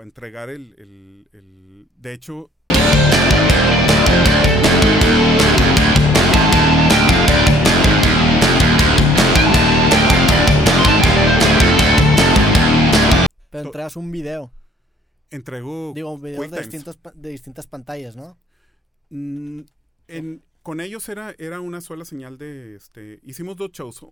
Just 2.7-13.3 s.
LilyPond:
<<
  \new Staff \with { instrumentName = "Lead electric guitar" } { \time 4/4 \key c \mixolydian \tempo 4 = 159 d''8 c''8 d''8 d''8 c''8 d''8 d''8 c''8 | d''8 a'2. r8 | r4. a''4. g''8 f''8 | d''8 r2. r8 |
r4. a''4. g''8 f''8 | d''8 r8 d'''16 c'''16 a''16 g''16 f''16 d''16 c''16 a'16 gis'16 g'16 a'8~ | a'4. r2 d'''8 | }
  \new Staff \with { instrumentName = "Distorted electric guitar" } { \clef bass \time 4/4 \key c \mixolydian d,8 d,8 f,8 gis,8 ees,4 d,8 f,8 | d,8 d,8 f,8 gis,8 ees,4 d,8 f,8 | d,8 d,8 f,8 gis,8 ees,4 d,8 f,8 | d,8 d,8 f,8 gis,8 ees,4 f,8 ees,8 |
d,8 d,8 f,8 gis,8 ees,4 d,8 f,8 | d,8 d,8 f,8 gis,8 ees,4 d,8 f,8 | d,8 d,8 f,8 gis,8 ees,4 d,8 f,8 | }
  \new Staff \with { instrumentName = "Distorted electric guitar" } { \clef bass \time 4/4 \key c \mixolydian d,8 d,8 f,8 gis,8 ees,4 d,8 f,8 | d,8 d,8 f,8 gis,8 ees,4 d,8 f,8 | d,8 d,8 f,8 gis,8 ees,4 d,8 f,8 | d,8 d,8 f,8 gis,8 ees,4 f,8 ees,8 |
d,8 d,8 f,8 gis,8 ees,4 d,8 f,8 | d,8 d,8 f,8 gis,8 ees,4 d,8 f,8 | d,8 d,8 f,8 gis,8 ees,4 d,8 f,8 | }
  \new Staff \with { instrumentName = "Fingered electric bass" } { \clef bass \time 4/4 \key c \mixolydian d,,8 d,,8 f,,8 gis,,8 ees,,4 d,,8 f,,8 | d,,8 d,,8 f,,8 gis,,8 ees,,4 d,,8 f,,8 | d,,8 d,,8 f,,8 gis,,8 ees,,4 d,,8 f,,8 | d,,8 d,,8 f,,8 gis,,8 ees,,4 f,,8 ees,,8 |
d,,8 d,,8 f,,8 gis,,8 ees,,4 d,,8 f,,8 | d,,8 d,,8 f,,8 gis,,8 ees,,4 d,,8 f,,8 | d,,8 d,,8 f,,8 gis,,8 ees,,4 d,,8 f,,8 | }
  \new DrumStaff \with { instrumentName = "Drums" } \drummode { \time 4/4 <cymc bd>8 bd8 <cymc sn>8 bd8 <cymc bd>4 <cymc sn>8 bd8 | <cymc bd>8 bd8 <cymc sn>8 bd8 <cymc bd>4 <cymc sn>8 bd8 | <cymc bd>8 bd8 <cymc sn>8 bd8 <cymc bd>4 <cymc sn>8 bd8 | <cymc bd>8 bd8 <cymc sn>8 bd8 <cymc bd>4 <cymc sn>8 bd8 |
<cymc bd>8 bd8 <cymc sn>8 bd8 <cymc bd>4 <cymc sn>8 bd8 | <cymc bd>8 bd8 <cymc sn>8 bd8 <cymc bd>4 <cymc sn>8 bd8 | <cymc bd>8 bd8 <cymc sn>8 bd8 <cymc bd>4 <cymc sn>8 bd8 | }
>>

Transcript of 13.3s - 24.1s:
Pero entregas un video. entregó... Digo, videos de, distintos, de distintas pantallas, ¿no? Mm, en- con ellos era, era una sola señal de este. Hicimos dos shows.